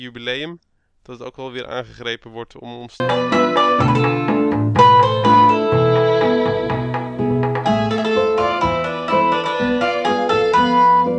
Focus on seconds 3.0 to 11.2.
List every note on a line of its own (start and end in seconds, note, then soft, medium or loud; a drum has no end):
3.00 3.50 F2 medium
3.00 3.30 B2 medium
3.09 3.30 B4 medium
3.09 3.31 D5 medium
3.09 darbuka tek medium
3.31 3.70 B3 medium
3.31 3.70 D4 soft
3.31 3.70 F4 medium
3.31 3.53 B4 medium
3.31 3.54 E5 loud
3.31 darbuka tek medium
3.56 3.78 B4 medium
3.56 3.78 D5 medium
3.56 darbuka tek medium
3.78 3.96 D2 loud
3.78 4.26 D3 medium
3.78 3.86 F4 medium
3.78 3.86 A4 medium
3.78 darbuka dum loud
3.88 3.93 G#4 medium
3.88 3.94 B4 medium
3.95 4.49 F4 medium
3.95 4.49 A4 medium
4.04 darbuka tek medium
4.27 4.66 A3 medium
4.27 4.67 D4 soft
4.27 4.67 F4 medium
4.27 darbuka tek medium
4.40 darbuka tek soft
4.51 4.68 A1 loud
4.51 darbuka tek medium
4.75 5.43 A1 medium
4.75 5.23 A3 medium
4.75 4.99 F4 medium
4.75 5.00 B4 loud
4.75 darbuka tek medium
4.75 darbuka dum medium
4.99 5.23 A4 medium
4.99 5.24 C5 medium
4.99 darbuka tek medium
5.24 5.63 A3 medium
5.24 5.63 D4 soft
5.24 5.64 F4 medium
5.24 5.47 F4 medium
5.24 5.49 B4 medium
5.24 darbuka tek medium
5.49 7.40 E4 medium
5.49 7.38 A4 medium
5.72 5.90 E2 medium
5.72 6.19 E3 medium
5.72 darbuka dum medium
5.84 darbuka tek soft
5.96 darbuka tek medium
6.09 darbuka tek soft
6.21 6.60 B3 soft
6.21 6.60 E4 soft
6.21 6.61 B4 medium
6.21 darbuka tek medium
6.33 darbuka tek soft
6.45 6.62 B1 medium
6.45 darbuka tek medium
6.70 7.37 B1 medium
6.70 7.17 B2 medium
6.70 darbuka tek medium
6.70 darbuka dum medium
6.82 darbuka tek soft
6.94 darbuka tek medium
7.18 7.57 B3 soft
7.18 7.57 E4 soft
7.18 7.57 G#4 medium
7.18 darbuka dum soft
7.30 darbuka dum medium
7.43 darbuka tek medium
7.55 darbuka tek medium
7.65 7.83 A1 medium
7.65 8.14 A3 medium
7.65 7.90 G#4 medium
7.65 7.88 E5 medium
7.91 7.97 A4 medium
7.91 7.97 F5 medium
7.98 8.04 G#4 medium
7.98 8.04 E5 medium
8.05 8.40 A4 medium
8.05 8.37 F5 medium
8.15 8.54 E4 soft
8.15 8.54 A4 soft
8.15 8.54 C5 medium
8.38 8.56 E2 medium
8.38 8.61 F4 medium
8.38 8.62 D5 medium
8.61 9.31 E2 loud
8.61 9.10 E3 medium
8.61 8.84 E4 medium
8.61 8.86 C5 medium
8.84 9.11 D4 medium
8.84 9.09 B4 medium
9.08 9.32 E4 medium
9.08 9.50 E4 soft
9.08 9.50 A4 soft
9.08 9.33 C5 medium
9.12 9.51 C5 medium
9.32 9.40 D4 medium
9.32 9.41 B4 medium
9.44 9.80 D4 medium
9.44 9.50 E4 medium
9.44 9.81 B4 medium
9.44 9.47 C5 medium
9.59 9.77 B1 medium
9.59 10.07 B3 medium
9.81 10.08 F4 medium
9.81 10.04 D5 medium
10.05 10.47 F4 soft
10.05 10.29 G#4 medium
10.05 10.47 B4 soft
10.05 10.28 F5 medium
10.09 10.47 D5 medium
10.29 10.49 F2 medium
10.29 10.53 A4 medium
10.29 10.53 F5 medium
10.53 11.18 F2 loud
10.53 11.04 B3 medium
10.53 11.00 B4 loud
10.53 11.01 F5 medium
11.05 11.18 F4 soft
11.05 11.18 B4 soft
11.05 11.18 D5 soft